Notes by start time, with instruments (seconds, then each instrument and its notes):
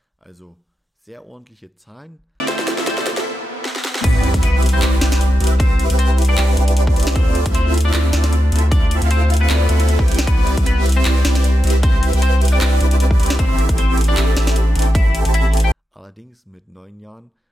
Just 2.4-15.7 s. Already playing: ambient pad D2 C3 F3 E5, riser
2.46 synth pluck D3 A3 C4 F4 E5, clean electric guitar C4 C5, supersaw synth C4 E4 F4 A4 D5, snare, closed hi-hat
2.59 snare
2.68 snare, closed hi-hat
2.78 supersaw synth C4 E4 F4 A4 E5, snare
2.85 synth pluck D3 A3 C4 F4, clean electric guitar C4 C5, supersaw synth C4 E4 F4 A4 D5, snare, closed hi-hat
2.89 synth pluck E5
2.98 snare
3.07 snare, closed hi-hat
3.17 supersaw synth C4 E4 F4 A4 E5, snare
3.65 snare
3.76 snare
3.85 snare
3.95 snare
4.04 sub bass C2, clean electric guitar B3 B4, supersaw synth C4 E4 G4 B4 D5, kick, closed hi-hat, crash, sub drop
4.24 closed hi-hat
4.34 sub bass C2, supersaw synth C4 E4 G4 B4 E5, kick, closed hi-hat
4.43 clean electric guitar B3 B4, closed hi-hat
4.63 closed hi-hat
4.66 closed hi-hat
4.69 closed hi-hat
4.73 clean electric guitar C4 C5
4.82 sub bass C2, supersaw synth C4 E4 G4 B4 D5, clap, closed hi-hat
5.01 sub bass C2, supersaw synth C4 E4 G4 B4 D5, snare, closed hi-hat
5.12 snare, closed hi-hat
5.21 closed hi-hat
5.40 sub bass C2, supersaw synth C4 E4 G4 B4 E5, closed hi-hat
5.44 closed hi-hat
5.47 closed hi-hat
5.60 clean electric guitar C4 C5, kick, closed hi-hat
5.79 closed hi-hat
5.90 sub bass C2, supersaw synth C4 E4 G4 B4 G5, closed hi-hat
5.99 clean electric guitar C4 C5, closed hi-hat
6.18 closed hi-hat
6.22 closed hi-hat
6.25 clean electric guitar D4, closed hi-hat
6.29 clean electric guitar D5
6.38 sub bass C2, supersaw synth C4 E4 G4 B4 D5, clap, closed hi-hat
6.57 sub bass C2, supersaw synth C4 E4 G4 B4 D5, closed hi-hat
6.68 closed hi-hat
6.77 closed hi-hat
6.87 kick
6.96 sub bass C2, supersaw synth C4 E4 G4 B4 D5, closed hi-hat
7.00 closed hi-hat
7.03 closed hi-hat
7.07 snare
7.15 sub bass D2, clean electric guitar C4 C5, supersaw synth C4 E4 F4 A4, kick, closed hi-hat
7.35 closed hi-hat
7.46 sub bass D2, supersaw synth A4 E5, kick, closed hi-hat
7.55 clean electric guitar C4 C5, closed hi-hat
7.74 closed hi-hat
7.78 closed hi-hat
7.81 closed hi-hat
7.85 clean electric guitar D4 D5
7.94 sub bass D2, supersaw synth C4 E4 F4 A4 D5, clap, closed hi-hat
8.13 sub bass D2, supersaw synth C4 E4 F4 A4 D5, snare, closed hi-hat
8.24 snare, closed hi-hat
8.33 closed hi-hat
8.52 sub bass D2, supersaw synth C4 E4 F4 A4 E5, closed hi-hat
8.56 closed hi-hat
8.59 closed hi-hat
8.71 clean electric guitar D4 D5, kick, closed hi-hat
8.91 closed hi-hat
9.02 sub bass D2, supersaw synth C4 E4 F4 A4 F5, closed hi-hat
9.11 clean electric guitar C4 C5, closed hi-hat
9.30 closed hi-hat
9.34 closed hi-hat
9.37 closed hi-hat
9.41 clean electric guitar B3 B4
9.49 sub bass D2, supersaw synth C4 E4 F4 A4 D5, clap, closed hi-hat
9.69 sub bass D2, supersaw synth C4 E4 F4 A4 E5, closed hi-hat
9.80 closed hi-hat
9.89 closed hi-hat
9.99 sub bass C2, supersaw synth C4 E4 G4 B4 G5, kick
10.08 closed hi-hat
10.12 closed hi-hat
10.14 closed hi-hat
10.19 snare
10.27 sub bass C2, clean electric guitar B3 B4, supersaw synth C4 E4 G4 B4 D5, kick, closed hi-hat
10.47 closed hi-hat
10.57 sub bass C2, supersaw synth C4 E4 G4, kick, closed hi-hat
10.66 clean electric guitar B3 B4, closed hi-hat
10.86 closed hi-hat
10.89 closed hi-hat
10.92 clean electric guitar C4, closed hi-hat
10.97 clean electric guitar C5
11.05 sub bass C2, supersaw synth C4 E4 G4 B4 D5, clap, closed hi-hat
11.25 sub bass C2, supersaw synth C4 E4 G4 B4 D5, snare, closed hi-hat
11.35 snare, closed hi-hat
11.44 closed hi-hat
11.64 sub bass C2, supersaw synth C4 E4 G4 B4 E5, closed hi-hat
11.67 closed hi-hat
11.70 closed hi-hat
11.83 clean electric guitar C4 C5, kick, closed hi-hat
12.03 closed hi-hat
12.13 sub bass C2, supersaw synth C4 E4 G4 B4 G5, closed hi-hat
12.22 clean electric guitar C4 C5, closed hi-hat
12.41 closed hi-hat
12.45 closed hi-hat
12.48 closed hi-hat
12.52 clean electric guitar D4 D5
12.61 sub bass C2, supersaw synth C4 E4 G4 B4 D5, clap, closed hi-hat
12.81 sub bass C2, supersaw synth C4 E4 G4 B4 D5, closed hi-hat
12.91 closed hi-hat
13.00 closed hi-hat
13.11 kick
13.20 sub bass C2, supersaw synth C4 E4 G4 B4 D5, closed hi-hat
13.23 closed hi-hat
13.26 closed hi-hat
13.30 snare
13.39 sub bass A1, clean electric guitar C4 C5, supersaw synth C4 E4 G4 A4 E5, kick, closed hi-hat
13.59 closed hi-hat
13.69 sub bass A1, supersaw synth C4 E4 G4 A4 G5, kick, closed hi-hat
13.78 clean electric guitar C4 C5, closed hi-hat
13.98 closed hi-hat
14.01 closed hi-hat
14.04 closed hi-hat
14.08 clean electric guitar D4 D5
14.17 sub bass A1, supersaw synth C4 E4 G4 A4 E5, clap, closed hi-hat
14.37 sub bass A1, supersaw synth C4 E4 G4 A4 E5, snare, closed hi-hat
14.47 snare, closed hi-hat
14.56 closed hi-hat
14.75 sub bass A1, supersaw synth C4 E4 G4 A4 G5, closed hi-hat
14.79 closed hi-hat
14.82 closed hi-hat
14.95 clean electric guitar E4 E5, kick, closed hi-hat
15.15 closed hi-hat
15.25 sub bass A1, supersaw synth C4 E4 G4 A4 A5, closed hi-hat
15.34 clean electric guitar E4 E5, closed hi-hat
15.54 closed hi-hat
15.57 closed hi-hat
15.60 closed hi-hat
15.64 clean electric guitar G4 G5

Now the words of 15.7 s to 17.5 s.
Allerdings mit neun Jahren